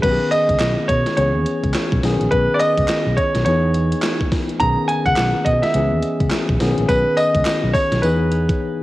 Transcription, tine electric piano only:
0.03 1.15 D#3 medium
0.03 1.15 B3 medium
0.03 1.16 C#4 medium
0.03 0.12 G4 medium
0.12 1.17 G#4 medium
1.17 2.03 E3 medium
1.17 2.02 B3 medium
1.17 2.03 C#4 medium
1.17 2.04 G#4 medium
2.03 3.43 D#3 medium
2.03 3.43 B3 medium
2.03 3.44 C#4 medium
2.03 3.44 G#4 medium
3.46 4.58 E3 medium
3.46 4.58 B3 medium
3.46 4.59 D#4 medium
3.46 4.59 G#4 medium
4.60 5.72 D#3 medium
4.60 5.72 B3 medium
4.60 5.73 C#4 medium
4.60 5.73 G#4 medium
5.75 6.60 E3 medium
5.75 6.60 B3 medium
5.75 6.60 C#4 medium
5.75 6.61 G#4 medium
6.60 8.00 D#3 medium
6.60 8.01 B3 medium
6.60 8.01 C#4 medium
6.60 8.01 G#4 medium
8.03 8.83 E3 medium
8.03 8.83 B3 medium
8.03 8.83 D#4 medium
8.03 8.83 G#4 medium

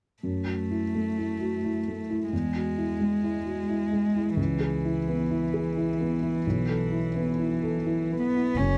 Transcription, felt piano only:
0.23 2.28 F#2 soft
0.47 0.84 F#4 soft
0.71 1.08 E4 soft
0.95 1.32 A3 soft
1.18 1.55 E4 soft
1.41 1.77 F#4 soft
1.64 2.01 E4 soft
1.88 2.24 A3 soft
2.10 2.32 E4 soft
2.33 4.34 E2 soft
2.56 2.92 F#4 soft
2.78 3.14 E4 soft
3.00 3.37 G#3 soft
3.24 3.60 E4 soft
3.46 3.82 F#4 soft
3.69 4.05 E4 soft
3.93 4.29 G#3 soft
4.16 4.38 E4 soft
4.37 6.40 C#2 soft
4.60 4.97 G#4 soft
4.85 5.21 E4 soft
5.08 5.44 B3 soft
5.31 5.67 E4 soft
5.54 5.90 G#4 soft
5.77 6.13 E4 soft
6.01 6.37 B3 soft
6.22 6.45 E4 soft
6.47 8.55 B1 soft
6.69 7.06 A4 soft
6.91 7.28 E4 soft
7.15 7.52 B3 soft
7.39 7.76 E4 soft
7.63 8.01 A4 soft
7.86 8.25 E4 soft
8.11 8.49 B3 soft
8.36 8.59 E4 soft
8.59 8.78 F#2 soft

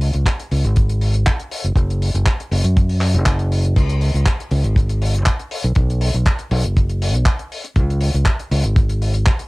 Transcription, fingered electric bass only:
0.00 0.11 C#2 medium
0.14 0.24 C#2 medium
0.51 0.62 C#2 medium
0.64 1.23 G#1 medium
1.64 1.74 F#1 medium
1.75 2.11 F#1 medium
2.14 2.24 F#1 medium
2.51 2.62 F#1 medium
2.64 3.15 F#2 medium
3.14 3.73 F#1 medium
3.76 4.11 C#2 medium
4.14 4.24 C#2 medium
4.51 4.62 C#2 loud
4.64 5.23 G#1 medium
5.64 5.74 B1 medium
5.76 6.11 B1 medium
6.14 6.24 B1 medium
6.51 6.62 B1 loud
6.64 7.14 F#1 medium
7.14 7.24 B1 medium
7.76 8.11 C#2 loud
8.14 8.24 C#2 medium
8.51 8.62 C#2 loud
8.64 9.23 G#1 medium

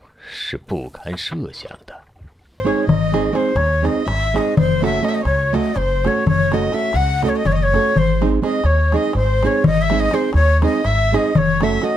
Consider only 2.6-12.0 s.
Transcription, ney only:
2.67 2.89 C#5 medium
2.89 3.38 D#5 medium
3.36 3.58 C5 medium
3.57 3.88 C#5 medium
3.86 4.09 D#5 medium
4.07 4.39 E5 loud
4.37 4.58 D#5 medium
4.59 4.82 C5 loud
4.85 5.06 E5 medium
5.04 5.11 D#5 medium
5.09 5.17 E5 medium
5.15 5.24 D#5 medium
5.25 5.56 C#5 medium
5.55 5.79 D#5 medium
5.78 6.09 C5 medium
6.07 6.28 C#5 medium
6.28 6.55 C#5 loud
6.54 6.76 D#5 medium
6.74 6.98 E5 medium
6.96 7.24 F#5 loud
7.25 7.31 D#5 medium
7.29 7.37 C#5 medium
7.36 7.48 D#5 medium
7.46 7.54 C#5 medium
7.52 7.64 D#5 medium
7.63 7.99 C#5 loud
7.98 8.23 C5 loud
8.44 8.67 D#5 medium
8.65 8.95 C#5 medium
8.94 9.15 D#5 medium
9.17 9.48 C5 medium
9.46 9.66 C#5 medium
9.67 9.83 D#5 loud
9.81 10.01 E5 medium
10.00 10.15 D#5 loud
10.14 10.34 C5 medium
10.35 10.61 C#5 loud
10.63 10.87 D#5 loud
10.85 11.17 E5 loud
11.15 11.39 D#5 medium
11.37 11.65 C#5 loud
11.63 11.85 E5 loud
11.84 11.96 D#5 medium

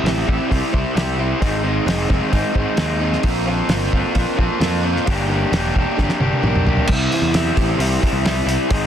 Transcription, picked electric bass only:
0.03 0.23 A1 medium
0.28 0.37 A1 medium
0.51 0.61 C2 medium
0.74 0.83 C2 medium
0.95 1.32 C2 medium
1.41 1.78 G#1 medium
1.86 2.05 F1 medium
2.10 2.19 F1 medium
2.33 2.42 G#1 medium
2.56 2.65 G#1 medium
2.78 3.15 D#2 medium
3.24 3.61 A#1 medium
3.69 3.88 G1 medium
3.93 4.02 G1 medium
4.15 4.24 A#1 medium
4.38 4.48 A#1 medium
4.60 4.97 F2 medium
5.08 5.44 G1 medium
5.52 5.70 E1 medium
5.76 5.84 E1 medium
5.98 6.07 G1 medium
6.20 6.29 G1 medium
6.43 6.79 B1 medium
6.89 7.07 C2 medium
7.22 7.49 E2 medium
7.57 7.75 A1 loud
7.78 7.97 C2 loud
8.12 8.40 C2 medium
8.46 8.56 C2 medium
8.71 8.86 G#1 medium

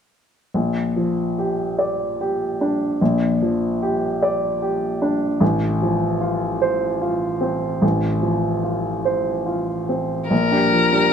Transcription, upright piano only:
0.54 2.96 A#1 soft
0.96 1.62 F3 soft
1.38 2.03 G4 soft
1.79 2.43 D5 soft
2.21 2.85 G4 soft
2.61 3.25 D4 soft
3.01 5.38 A#1 soft
3.42 4.06 F3 soft
3.82 4.46 G4 soft
4.22 4.86 D5 soft
4.62 5.25 G4 soft
5.02 5.41 D4 soft
5.40 7.78 A1 soft
5.82 6.46 F3 soft
6.21 6.85 F4 soft
6.62 7.26 C5 soft
7.01 7.66 F4 soft
7.41 8.06 C4 soft
7.82 10.27 A1 soft
8.22 8.89 F3 soft
8.64 9.30 F4 soft
9.05 9.73 C5 soft
9.46 10.14 F4 soft
9.89 10.31 C4 soft
10.30 10.51 A#1 soft
10.51 10.70 D4 soft
10.51 10.71 G4 soft
10.73 11.06 F3 soft
10.92 11.11 D4 soft
10.92 11.12 G4 soft

